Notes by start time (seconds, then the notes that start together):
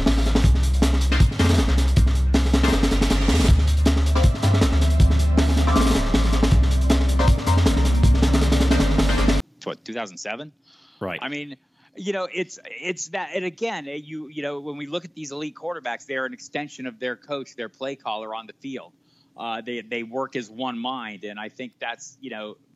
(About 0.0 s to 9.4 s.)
Already playing: C4 E4 F4 D5
0.06 A1, snare, open hi-hat
0.17 snare
0.25 snare, closed hi-hat
0.35 snare, open hi-hat
0.44 C2, kick, closed hi-hat
0.54 snare
0.63 closed hi-hat
0.74 closed hi-hat
0.82 snare, closed hi-hat
0.93 snare
1.01 closed hi-hat
1.11 A#3 D4 D#4 C5, snare
1.20 kick, closed hi-hat
1.31 snare
1.39 F2 A#3 D4 D#4 C5, snare, closed hi-hat
1.44 snare, closed hi-hat
1.49 snare, closed hi-hat
1.53 snare, closed hi-hat
1.58 G1, snare, closed hi-hat
1.68 C2, snare
1.77 snare, closed hi-hat
1.88 closed hi-hat
1.96 C2, kick, closed hi-hat
2.06 snare
2.15 closed hi-hat
2.34 snare, open hi-hat
2.45 snare
2.53 snare, closed hi-hat
2.63 A#3 D4 D#4 C5, snare, closed hi-hat
2.68 snare, closed hi-hat
2.72 G1, snare, closed hi-hat, reverse cymbal
2.83 snare, closed hi-hat
2.91 G1, snare, closed hi-hat
3.01 snare, closed hi-hat
3.10 G1, snare, closed hi-hat
3.20 snare
3.28 F2, snare, closed hi-hat
3.34 snare, closed hi-hat
3.40 G1, snare, closed hi-hat
3.44 snare, closed hi-hat
3.48 D2 F3 C4 D5 E5, kick, closed hi-hat
3.58 snare
3.67 closed hi-hat
3.77 closed hi-hat
3.85 snare, closed hi-hat
3.96 snare
4.06 closed hi-hat
4.15 C4 E4 F4 D5, snare
4.23 kick, closed hi-hat
4.34 snare
4.42 G2 C4 E4 F4 D5, snare, closed hi-hat
4.53 snare
4.61 A1, snare, closed hi-hat
4.72 D2, snare
4.81 snare, closed hi-hat
4.90 closed hi-hat
5.00 D2, kick, closed hi-hat
5.10 snare
5.19 closed hi-hat
5.37 snare, open hi-hat
5.48 snare
5.57 snare, closed hi-hat
5.67 C4 E4 F4 D5, snare
5.75 A1, snare, closed hi-hat
5.81 snare, closed hi-hat
5.86 snare, closed hi-hat
5.90 snare, closed hi-hat
5.95 D1, snare, closed hi-hat
6.05 snare
6.14 A1, snare, open hi-hat
6.24 snare
6.32 snare, closed hi-hat
6.43 snare, open hi-hat
6.51 C2 D#3 A#3 C4, kick, closed hi-hat
6.62 snare
6.71 closed hi-hat
6.81 closed hi-hat
6.90 snare, closed hi-hat
7.00 snare
7.09 closed hi-hat
7.19 A#3 D4 D#4 C5, snare
7.28 kick, closed hi-hat
7.37 snare
7.46 F2 A#3 D4 D#4 C5, snare, closed hi-hat
7.57 snare
7.65 G1, snare, closed hi-hat
7.76 C2, snare
7.85 snare, closed hi-hat
7.95 closed hi-hat
8.03 C2, kick, closed hi-hat
8.14 snare
8.22 snare, closed hi-hat
8.33 snare, closed hi-hat
8.41 snare, closed hi-hat
8.52 snare, closed hi-hat
8.60 snare, closed hi-hat
8.71 A#3 D4 D#4 C5, snare, closed hi-hat
8.79 G1, snare, closed hi-hat
8.90 snare
8.98 G1, snare, open hi-hat
9.09 A#3 D4 D#4 C5, snare
9.18 G1 A#3 D4 D#4 C5, snare, closed hi-hat
9.28 snare, open hi-hat
9.36 snare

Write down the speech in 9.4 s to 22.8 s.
what two thousand seven. Right. I mean, you know, it's it's that. And again, you you know, when we look at these elite quarterbacks, they're an extension of their coach, their play caller on the field uh, they they work as one mind, and I think that's you know